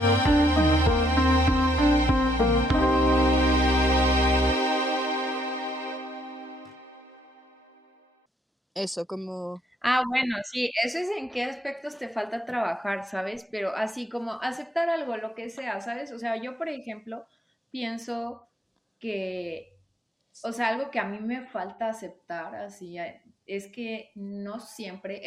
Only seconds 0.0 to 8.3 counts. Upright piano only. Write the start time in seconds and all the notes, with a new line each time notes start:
Already playing: A#3
0.25 D4
0.56 D#4
0.86 A#3
1.17 C4
1.47 C4
1.78 D4
2.09 C4
2.39 A#3
2.70 C4 D#4
2.78 G4 C5